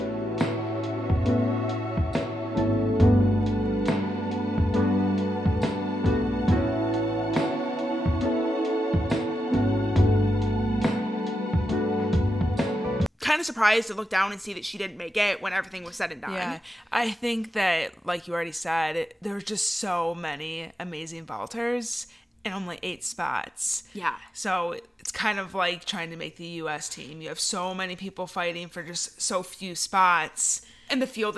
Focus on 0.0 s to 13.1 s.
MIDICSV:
0, 0, Header, 1, 5, 480
1, 0, Start_track
1, 0, Tempo, 869565
1, 1657, Time_signature, 4, 2, 24, 8
1, 7211, End_track
2, 0, Start_track
2, 0, Title_t, "String section"
2, 0, Program_c, 0, 48
2, 0, Note_on_c, 0, 66, 81
2, 0, Note_on_c, 0, 73, 68
2, 0, Note_on_c, 0, 76, 72
2, 0, Note_on_c, 0, 81, 80
2, 1636, Note_off_c, 0, 66, 0
2, 1637, Note_off_c, 0, 76, 0
2, 1638, Note_off_c, 0, 73, 0
2, 1660, Note_on_c, 0, 78, 69
2, 1661, Note_on_c, 0, 55, 76
2, 1661, Note_on_c, 0, 71, 66
2, 3560, Note_off_c, 0, 55, 0
2, 3560, Note_off_c, 0, 71, 0
2, 3578, Note_on_c, 0, 64, 72
2, 3579, Note_on_c, 0, 73, 76
2, 5478, Note_off_c, 0, 64, 0
2, 5479, Note_off_c, 0, 73, 0
2, 5507, Note_on_c, 0, 55, 69
2, 5508, Note_on_c, 0, 71, 64
2, 7211, Note_off_c, 0, 55, 0
2, 7211, Note_off_c, 0, 71, 0
2, 7211, Note_off_c, 0, 78, 0
2, 7211, Note_off_c, 0, 81, 0
2, 7211, End_track
3, 0, Start_track
3, 0, Title_t, "Synth keys"
3, 0, Program_c, 1, 88
3, 0, Control_c, 1, 64, 127
3, 0, Note_on_c, 1, 45, 75
3, 0, Note_on_c, 1, 59, 75
3, 0, Note_on_c, 1, 61, 62
3, 0, Note_on_c, 1, 64, 71
3, 0, Note_on_c, 1, 66, 101
3, 0, Note_on_c, 1, 67, 55
3, 0, Note_on_c, 1, 71, 67
3, 603, Note_off_c, 1, 45, 0
3, 605, Note_off_c, 1, 59, 0
3, 608, Note_off_c, 1, 61, 0
3, 611, Note_off_c, 1, 64, 0
3, 614, Note_off_c, 1, 66, 0
3, 691, Note_on_c, 1, 45, 73
3, 695, Note_on_c, 1, 59, 72
3, 700, Note_on_c, 1, 61, 62
3, 705, Note_on_c, 1, 64, 64
3, 710, Note_on_c, 1, 66, 90
3, 1348, Note_off_c, 1, 45, 0
3, 1350, Note_off_c, 1, 59, 0
3, 1352, Note_off_c, 1, 61, 0
3, 1355, Note_off_c, 1, 64, 0
3, 1357, Note_off_c, 1, 66, 0
3, 1406, Note_on_c, 1, 57, 72
3, 1410, Note_on_c, 1, 59, 60
3, 1414, Note_on_c, 1, 61, 68
3, 1420, Note_on_c, 1, 64, 60
3, 1424, Note_on_c, 1, 69, 86
3, 1630, Note_off_c, 1, 57, 0
3, 1631, Note_off_c, 1, 59, 0
3, 1633, Note_off_c, 1, 61, 0
3, 1636, Note_off_c, 1, 64, 0
3, 1638, Note_off_c, 1, 69, 0
3, 1653, Note_on_c, 1, 43, 85
3, 1656, Note_on_c, 1, 57, 80
3, 1661, Note_on_c, 1, 59, 83
3, 1664, Control_c, 1, 64, 0
3, 1665, Note_on_c, 1, 62, 76
3, 1668, Note_off_c, 1, 71, 0
3, 1669, Note_off_c, 1, 67, 0
3, 1671, Note_on_c, 1, 66, 88
3, 1767, Control_c, 1, 64, 127
3, 2526, Note_off_c, 1, 43, 0
3, 2528, Note_off_c, 1, 57, 0
3, 2530, Note_off_c, 1, 59, 0
3, 2532, Note_off_c, 1, 62, 0
3, 2535, Note_off_c, 1, 66, 0
3, 2610, Note_on_c, 1, 43, 78
3, 2614, Note_on_c, 1, 57, 69
3, 2620, Note_on_c, 1, 59, 82
3, 2625, Note_on_c, 1, 62, 68
3, 2630, Note_on_c, 1, 66, 85
3, 3267, Note_off_c, 1, 43, 0
3, 3269, Note_off_c, 1, 57, 0
3, 3272, Note_off_c, 1, 59, 0
3, 3275, Note_off_c, 1, 62, 0
3, 3277, Note_off_c, 1, 66, 0
3, 3329, Note_on_c, 1, 43, 75
3, 3334, Note_on_c, 1, 57, 62
3, 3341, Note_on_c, 1, 59, 62
3, 3343, Note_on_c, 1, 62, 56
3, 3349, Note_on_c, 1, 66, 94
3, 3551, Note_off_c, 1, 43, 0
3, 3554, Note_off_c, 1, 57, 0
3, 3557, Note_off_c, 1, 59, 0
3, 3558, Note_off_c, 1, 62, 0
3, 3561, Note_off_c, 1, 66, 0
3, 3580, Note_on_c, 1, 59, 88
3, 3583, Control_c, 1, 64, 0
3, 3586, Note_on_c, 1, 60, 55
3, 3594, Note_on_c, 1, 64, 77
3, 3600, Note_on_c, 1, 66, 87
3, 3624, Note_on_c, 1, 61, 71
3, 3627, Note_off_c, 1, 60, 0
3, 3684, Control_c, 1, 64, 127
3, 4449, Note_off_c, 1, 59, 0
3, 4456, Note_off_c, 1, 64, 0
3, 4459, Note_off_c, 1, 66, 0
3, 4471, Note_off_c, 1, 61, 0
3, 4535, Note_on_c, 1, 59, 80
3, 4540, Note_on_c, 1, 61, 69
3, 4549, Note_on_c, 1, 64, 71
3, 4554, Note_on_c, 1, 69, 78
3, 5190, Note_off_c, 1, 59, 0
3, 5192, Note_off_c, 1, 61, 0
3, 5197, Note_off_c, 1, 64, 0
3, 5199, Note_off_c, 1, 69, 0
3, 5250, Note_on_c, 1, 59, 72
3, 5256, Note_on_c, 1, 61, 73
3, 5264, Note_on_c, 1, 64, 63
3, 5270, Note_on_c, 1, 66, 83
3, 5471, Note_off_c, 1, 59, 0
3, 5474, Note_off_c, 1, 61, 0
3, 5478, Note_off_c, 1, 64, 0
3, 5481, Note_off_c, 1, 66, 0
3, 5494, Note_on_c, 1, 57, 85
3, 5501, Note_on_c, 1, 59, 73
3, 5505, Control_c, 1, 64, 0
3, 5505, Note_on_c, 1, 62, 71
3, 5513, Note_on_c, 1, 66, 80
3, 5617, Control_c, 1, 64, 127
3, 6366, Note_off_c, 1, 57, 0
3, 6370, Note_off_c, 1, 59, 0
3, 6372, Note_off_c, 1, 62, 0
3, 6376, Note_off_c, 1, 66, 0
3, 6452, Note_on_c, 1, 57, 72
3, 6460, Note_on_c, 1, 59, 63
3, 6467, Note_on_c, 1, 62, 69
3, 6472, Note_on_c, 1, 66, 86
3, 6944, Note_on_c, 1, 73, 61
3, 6945, Note_off_c, 1, 66, 0
3, 6946, Note_on_c, 1, 69, 55
3, 7085, Note_off_c, 1, 73, 0
3, 7086, Note_off_c, 1, 69, 0
3, 7088, Note_on_c, 1, 74, 57
3, 7092, Note_on_c, 1, 71, 57
3, 7108, Note_off_c, 1, 57, 0
3, 7112, Note_off_c, 1, 59, 0
3, 7116, Note_off_c, 1, 62, 0
3, 7211, Note_off_c, 1, 71, 0
3, 7211, Note_off_c, 1, 74, 0
3, 7211, End_track
4, 0, Start_track
4, 0, Title_t, "Upright bass"
4, 0, Program_c, 2, 32
4, 0, Note_on_c, 2, 33, 98
4, 196, Note_off_c, 2, 33, 0
4, 607, Note_on_c, 2, 30, 72
4, 688, Note_off_c, 2, 30, 0
4, 1091, Note_on_c, 2, 33, 72
4, 1170, Note_off_c, 2, 33, 0
4, 1416, Note_on_c, 2, 32, 85
4, 1636, Note_off_c, 2, 32, 0
4, 1656, Note_on_c, 2, 31, 97
4, 2114, Note_off_c, 2, 31, 0
4, 2529, Note_on_c, 2, 30, 76
4, 2609, Note_off_c, 2, 30, 0
4, 3014, Note_on_c, 2, 33, 80
4, 3092, Note_off_c, 2, 33, 0
4, 3338, Note_on_c, 2, 34, 94
4, 3557, Note_off_c, 2, 34, 0
4, 3580, Note_on_c, 2, 33, 90
4, 4036, Note_off_c, 2, 33, 0
4, 4449, Note_on_c, 2, 30, 67
4, 4529, Note_off_c, 2, 30, 0
4, 4935, Note_on_c, 2, 33, 76
4, 5012, Note_off_c, 2, 33, 0
4, 5264, Note_on_c, 2, 32, 95
4, 5480, Note_off_c, 2, 32, 0
4, 5499, Note_on_c, 2, 31, 106
4, 5956, Note_off_c, 2, 31, 0
4, 6370, Note_on_c, 2, 31, 71
4, 6450, Note_off_c, 2, 31, 0
4, 6459, Note_on_c, 2, 43, 82
4, 6699, Note_on_c, 2, 31, 85
4, 6707, Note_off_c, 2, 43, 0
4, 6917, Note_off_c, 2, 31, 0
4, 7091, Note_on_c, 2, 35, 70
4, 7170, Note_off_c, 2, 35, 0
4, 7178, Note_on_c, 2, 34, 90
4, 7211, Note_off_c, 2, 34, 0
4, 7211, End_track
5, 0, Start_track
5, 0, Title_t, "Drums"
5, 209, Note_on_c, 9, 42, 70
5, 220, Note_on_c, 9, 54, 62
5, 225, Note_on_c, 9, 38, 112
5, 264, Note_off_c, 9, 42, 0
5, 275, Note_off_c, 9, 54, 0
5, 280, Note_off_c, 9, 38, 0
5, 462, Note_on_c, 9, 42, 51
5, 517, Note_off_c, 9, 42, 0
5, 606, Note_on_c, 9, 36, 81
5, 661, Note_off_c, 9, 36, 0
5, 694, Note_on_c, 9, 42, 84
5, 750, Note_off_c, 9, 42, 0
5, 935, Note_on_c, 9, 42, 58
5, 990, Note_off_c, 9, 42, 0
5, 1089, Note_on_c, 9, 36, 78
5, 1144, Note_off_c, 9, 36, 0
5, 1177, Note_on_c, 9, 54, 51
5, 1187, Note_on_c, 9, 38, 101
5, 1190, Note_on_c, 9, 42, 80
5, 1232, Note_off_c, 9, 54, 0
5, 1242, Note_off_c, 9, 38, 0
5, 1245, Note_off_c, 9, 42, 0
5, 1420, Note_on_c, 9, 42, 53
5, 1475, Note_off_c, 9, 42, 0
5, 1655, Note_on_c, 9, 36, 99
5, 1656, Note_on_c, 9, 42, 74
5, 1710, Note_off_c, 9, 36, 0
5, 1711, Note_off_c, 9, 42, 0
5, 1911, Note_on_c, 9, 42, 55
5, 1966, Note_off_c, 9, 42, 0
5, 2128, Note_on_c, 9, 42, 82
5, 2139, Note_on_c, 9, 54, 63
5, 2144, Note_on_c, 9, 38, 108
5, 2183, Note_off_c, 9, 42, 0
5, 2195, Note_off_c, 9, 54, 0
5, 2199, Note_off_c, 9, 38, 0
5, 2381, Note_on_c, 9, 42, 57
5, 2437, Note_off_c, 9, 42, 0
5, 2527, Note_on_c, 9, 36, 83
5, 2582, Note_off_c, 9, 36, 0
5, 2616, Note_on_c, 9, 42, 68
5, 2671, Note_off_c, 9, 42, 0
5, 2858, Note_on_c, 9, 42, 63
5, 2914, Note_off_c, 9, 42, 0
5, 3011, Note_on_c, 9, 36, 89
5, 3066, Note_off_c, 9, 36, 0
5, 3100, Note_on_c, 9, 54, 60
5, 3108, Note_on_c, 9, 38, 97
5, 3111, Note_on_c, 9, 42, 78
5, 3155, Note_off_c, 9, 54, 0
5, 3164, Note_off_c, 9, 38, 0
5, 3166, Note_off_c, 9, 42, 0
5, 3336, Note_on_c, 9, 36, 64
5, 3344, Note_on_c, 9, 42, 58
5, 3391, Note_off_c, 9, 36, 0
5, 3399, Note_off_c, 9, 42, 0
5, 3577, Note_on_c, 9, 36, 104
5, 3579, Note_on_c, 9, 42, 65
5, 3632, Note_off_c, 9, 36, 0
5, 3634, Note_off_c, 9, 42, 0
5, 3829, Note_on_c, 9, 42, 56
5, 3885, Note_off_c, 9, 42, 0
5, 4049, Note_on_c, 9, 42, 77
5, 4063, Note_on_c, 9, 54, 63
5, 4064, Note_on_c, 9, 38, 112
5, 4104, Note_off_c, 9, 42, 0
5, 4118, Note_off_c, 9, 54, 0
5, 4120, Note_off_c, 9, 38, 0
5, 4298, Note_on_c, 9, 42, 49
5, 4354, Note_off_c, 9, 42, 0
5, 4447, Note_on_c, 9, 36, 82
5, 4502, Note_off_c, 9, 36, 0
5, 4532, Note_on_c, 9, 42, 72
5, 4587, Note_off_c, 9, 42, 0
5, 4774, Note_on_c, 9, 42, 65
5, 4829, Note_off_c, 9, 42, 0
5, 4932, Note_on_c, 9, 36, 85
5, 4987, Note_off_c, 9, 36, 0
5, 5022, Note_on_c, 9, 54, 58
5, 5030, Note_on_c, 9, 38, 105
5, 5033, Note_on_c, 9, 42, 75
5, 5077, Note_off_c, 9, 54, 0
5, 5086, Note_off_c, 9, 38, 0
5, 5089, Note_off_c, 9, 42, 0
5, 5264, Note_on_c, 9, 42, 50
5, 5319, Note_off_c, 9, 42, 0
5, 5498, Note_on_c, 9, 36, 100
5, 5499, Note_on_c, 9, 42, 73
5, 5553, Note_off_c, 9, 36, 0
5, 5554, Note_off_c, 9, 42, 0
5, 5750, Note_on_c, 9, 42, 57
5, 5805, Note_off_c, 9, 42, 0
5, 5970, Note_on_c, 9, 42, 78
5, 5980, Note_on_c, 9, 54, 54
5, 5986, Note_on_c, 9, 38, 115
5, 6025, Note_off_c, 9, 42, 0
5, 6036, Note_off_c, 9, 54, 0
5, 6041, Note_off_c, 9, 38, 0
5, 6219, Note_on_c, 9, 42, 52
5, 6274, Note_off_c, 9, 42, 0
5, 6367, Note_on_c, 9, 36, 82
5, 6422, Note_off_c, 9, 36, 0
5, 6455, Note_on_c, 9, 42, 78
5, 6510, Note_off_c, 9, 42, 0
5, 6624, Note_on_c, 9, 38, 30
5, 6679, Note_off_c, 9, 38, 0
5, 6695, Note_on_c, 9, 42, 68
5, 6696, Note_on_c, 9, 36, 83
5, 6750, Note_off_c, 9, 42, 0
5, 6752, Note_off_c, 9, 36, 0
5, 6850, Note_on_c, 9, 36, 88
5, 6905, Note_off_c, 9, 36, 0
5, 6939, Note_on_c, 9, 54, 53
5, 6950, Note_on_c, 9, 38, 108
5, 6953, Note_on_c, 9, 42, 72
5, 6994, Note_off_c, 9, 54, 0
5, 7005, Note_off_c, 9, 38, 0
5, 7009, Note_off_c, 9, 42, 0
5, 7175, Note_on_c, 9, 36, 70
5, 7183, Note_on_c, 9, 42, 56
5, 7211, Note_off_c, 9, 36, 0
5, 7211, Note_off_c, 9, 42, 0
5, 7211, End_track
0, 0, End_of_file